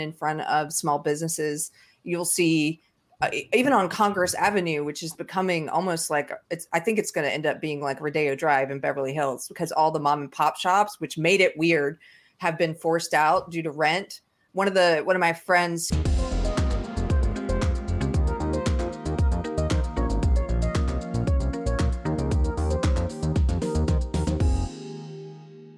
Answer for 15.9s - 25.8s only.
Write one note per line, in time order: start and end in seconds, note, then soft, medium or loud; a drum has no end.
15.90 16.02 D#2 medium
15.90 16.01 F3 medium
15.90 16.03 C4 medium
15.90 16.03 G#4 loud
15.90 snare loud
15.90 closed hi-hat medium
15.90 shaker medium
16.05 16.24 F1 loud
16.05 18.12 G#3 medium
16.05 18.12 F4 medium
16.05 16.44 F4 loud
16.05 19.93 G4 medium
16.05 kick loud
16.05 closed hi-hat medium
16.05 crash medium
16.05 downlifter medium
16.05 shaker medium
16.18 16.57 C4 medium
16.18 16.28 C5 medium
16.18 closed hi-hat soft
16.18 shaker soft
16.31 16.50 F1 loud
16.31 16.70 G#3 medium
16.31 shaker soft
16.44 16.83 F4 medium
16.44 16.81 D#5 medium
16.44 closed hi-hat medium
16.44 shaker medium
16.57 16.99 G#3 medium
16.57 16.99 C4 medium
16.57 17.36 C4 medium
16.57 16.99 F4 medium
16.57 16.99 G4 medium
16.57 kick loud
16.57 snare medium
16.57 clap loud
16.57 closed hi-hat medium
16.57 shaker medium
16.71 16.80 G1 medium
16.71 17.09 G#3 medium
16.71 clap medium
16.71 closed hi-hat medium
16.71 shaker medium
16.84 17.23 F4 medium
16.84 shaker medium
16.97 17.06 F1 medium
16.97 closed hi-hat medium
16.97 shaker medium
17.10 17.48 G#3 medium
17.10 17.19 C5 medium
17.10 kick loud
17.10 closed hi-hat medium
17.10 shaker medium
17.23 17.32 G1 medium
17.23 17.62 F4 medium
17.23 closed hi-hat soft
17.23 shaker soft
17.36 17.70 G#3 medium
17.36 17.70 C4 medium
17.36 17.75 C4 medium
17.36 17.71 F4 medium
17.36 17.71 G4 medium
17.36 shaker medium
17.49 17.58 F1 loud
17.49 17.87 G#3 medium
17.49 17.68 C5 medium
17.49 closed hi-hat medium
17.49 shaker medium
17.62 17.72 F2 loud
17.62 18.01 F4 medium
17.62 kick loud
17.62 snare medium
17.62 clap loud
17.62 closed hi-hat medium
17.62 shaker medium
17.75 19.35 C4 medium
17.75 closed hi-hat soft
17.75 shaker soft
17.88 17.97 F1 medium
17.88 18.19 G#3 medium
17.88 shaker medium
18.01 18.10 C#2 medium
18.01 18.14 G#3 medium
18.01 18.14 C4 medium
18.01 18.14 F4 medium
18.01 19.36 F4 medium
18.01 18.14 G4 loud
18.01 closed hi-hat medium
18.01 shaker medium
18.14 18.33 D#2 loud
18.14 19.95 D#3 medium
18.14 24.36 A#3 medium
18.14 18.53 D#4 loud
18.14 kick loud
18.14 closed hi-hat medium
18.14 shaker medium
18.27 18.66 A#3 medium
18.27 18.37 A#4 medium
18.27 closed hi-hat soft
18.27 shaker soft
18.40 18.59 D#2 loud
18.40 18.79 D#5 medium
18.40 shaker soft
18.53 18.92 D#4 medium
18.53 18.90 C5 medium
18.53 closed hi-hat medium
18.53 shaker medium
18.66 19.08 A#3 medium
18.66 19.05 A#3 medium
18.66 19.08 D#4 medium
18.66 19.08 G4 medium
18.66 19.08 A#4 medium
18.66 kick loud
18.66 snare medium
18.66 clap loud
18.66 closed hi-hat medium
18.66 shaker medium
18.79 18.89 F2 medium
18.79 19.18 D#5 medium
18.79 clap medium
18.79 closed hi-hat medium
18.79 shaker medium
18.93 19.31 D#4 medium
18.93 shaker medium
19.06 19.15 D#2 medium
19.06 19.45 A#3 medium
19.06 closed hi-hat medium
19.06 shaker medium
19.18 19.28 A#4 medium
19.18 20.14 D#5 medium
19.18 kick loud
19.18 closed hi-hat medium
19.18 shaker medium
19.32 19.41 F2 medium
19.32 19.70 D#4 medium
19.32 closed hi-hat soft
19.32 shaker soft
19.44 19.79 A#3 medium
19.44 19.84 A#3 medium
19.44 19.79 D#4 medium
19.44 19.79 G4 medium
19.44 19.79 A#4 medium
19.44 shaker medium
19.57 19.67 D#2 medium
19.57 19.67 D#5 medium
19.57 closed hi-hat medium
19.57 shaker medium
19.71 19.80 D#3 loud
19.71 21.15 D#4 medium
19.71 19.80 C5 medium
19.71 kick loud
19.71 snare medium
19.71 clap loud
19.71 closed hi-hat medium
19.71 shaker medium
19.84 21.55 A#3 medium
19.84 closed hi-hat soft
19.84 shaker soft
19.96 20.06 A#1 loud
19.96 22.03 F3 medium
19.96 20.59 A#3 medium
19.96 20.59 C#4 medium
19.96 22.03 C#4 medium
19.96 20.59 F4 medium
19.96 20.59 A#4 medium
19.96 20.06 C#5 medium
19.96 shaker medium
20.10 20.19 G#1 medium
20.10 closed hi-hat medium
20.10 shaker medium
20.23 20.42 A#1 loud
20.23 20.62 F5 loud
20.23 kick loud
20.23 closed hi-hat medium
20.23 shaker medium
20.36 20.75 F4 medium
20.36 20.45 C#5 medium
20.36 closed hi-hat soft
20.36 shaker soft
20.49 20.68 A#1 loud
20.49 20.88 C#4 medium
20.49 shaker medium
20.62 20.99 D#5 medium
20.62 21.01 F5 medium
20.62 closed hi-hat medium
20.62 shaker medium
20.75 21.17 A#3 medium
20.75 21.17 C#4 medium
20.75 21.17 F4 medium
20.75 21.17 A#4 loud
20.75 kick loud
20.75 snare medium
20.75 clap loud
20.75 closed hi-hat medium
20.75 shaker medium
20.88 20.97 C2 medium
20.88 21.27 C#4 medium
20.88 clap medium
20.88 closed hi-hat medium
20.88 shaker medium
21.01 21.40 F5 medium
21.01 shaker medium
21.14 21.23 A#1 medium
21.14 closed hi-hat medium
21.14 shaker medium
21.27 21.66 C#4 medium
21.27 21.37 C#5 loud
21.27 kick loud
21.27 closed hi-hat medium
21.27 shaker medium
21.40 21.49 C2 loud
21.40 21.79 F5 medium
21.40 closed hi-hat soft
21.40 shaker medium
21.53 21.88 A#3 medium
21.53 21.88 C#4 medium
21.53 21.92 F4 medium
21.53 21.88 F4 medium
21.53 21.88 A#4 medium
21.53 shaker medium
21.66 21.76 A#1 medium
21.66 23.21 C#4 medium
21.66 21.85 C#5 medium
21.66 closed hi-hat medium
21.66 shaker medium
21.79 21.89 A#2 loud
21.79 22.68 F5 medium
21.79 kick loud
21.79 snare medium
21.79 clap loud
21.79 closed hi-hat medium
21.79 shaker medium
21.92 23.27 F4 medium
21.92 closed hi-hat soft
21.92 shaker soft
22.05 22.15 D#2 loud
22.05 24.38 D#3 medium
22.05 22.68 A#3 loud
22.05 22.68 D#4 loud
22.05 22.44 D#4 medium
22.05 24.38 G4 medium
22.05 22.68 G4 medium
22.05 22.68 A#4 loud
22.05 shaker medium
22.18 22.33 C#2 medium
22.18 22.57 G5 medium
22.18 closed hi-hat medium
22.18 shaker medium
22.31 22.50 D#2 loud
22.31 22.42 G4 loud
22.31 kick loud
22.31 closed hi-hat medium
22.31 shaker medium
22.44 22.55 D#4 medium
22.44 22.54 A#4 medium
22.44 closed hi-hat soft
22.44 shaker soft
22.58 22.76 D#2 loud
22.58 22.68 G5 medium
22.58 open hi-hat medium
22.58 shaker medium
22.71 22.82 G4 medium
22.71 23.07 C5 medium
22.71 closed hi-hat medium
22.71 shaker medium
22.83 23.25 A#3 medium
22.83 23.25 D#4 medium
22.83 23.25 G4 medium
22.83 23.26 C#5 medium
22.83 kick loud
22.83 snare medium
22.83 clap loud
22.83 closed hi-hat medium
22.83 shaker medium
22.97 23.06 F2 medium
22.97 23.08 G5 medium
22.97 clap medium
22.97 closed hi-hat medium
22.97 shaker medium
23.10 23.21 G4 medium
23.10 open hi-hat medium
23.10 shaker medium
23.23 23.32 D#2 medium
23.23 23.34 D#4 medium
23.23 closed hi-hat medium
23.23 shaker medium
23.36 23.47 G5 medium
23.36 kick loud
23.36 snare medium
23.36 closed hi-hat medium
23.36 shaker medium
23.49 23.58 F2 medium
23.49 23.60 G4 medium
23.49 snare medium
23.49 closed hi-hat medium
23.49 shaker soft
23.62 23.96 A#3 medium
23.62 23.73 D#4 medium
23.62 23.97 D#4 medium
23.62 23.97 G4 medium
23.62 23.81 A#4 medium
23.62 23.97 C5 medium
23.62 snare medium
23.62 open hi-hat medium
23.62 shaker medium
23.75 23.84 D#2 medium
23.75 closed hi-hat medium
23.75 shaker medium
23.88 23.98 D#3 loud
23.88 23.99 G4 medium
23.88 23.97 C5 medium
23.88 kick loud
23.88 snare medium
23.88 closed hi-hat medium
23.88 shaker medium
24.01 24.12 D#4 medium
24.01 closed hi-hat soft
24.01 shaker soft
24.14 24.23 D#2 medium
24.14 24.23 A#4 medium
24.14 snare loud
24.14 open hi-hat medium
24.14 shaker medium
24.27 24.37 D#2 medium
24.27 24.40 A#3 medium
24.27 24.40 D#4 medium
24.27 24.39 G4 medium
24.27 24.40 C5 medium
24.27 snare medium
24.27 closed hi-hat medium
24.27 shaker medium
24.40 24.64 F1 loud
24.40 24.64 G#3 medium
24.40 24.64 C4 medium
24.40 24.64 F4 medium
24.40 24.64 G4 medium
24.40 24.64 G#4 medium
24.40 kick loud
24.40 crash medium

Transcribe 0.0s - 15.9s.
in front of small businesses. You'll see, uh, even on Congress Avenue, which is becoming almost like it's. I think it's going to end up being like Rodeo Drive in Beverly Hills because all the mom and pop shops, which made it weird, have been forced out due to rent one of the one of my friends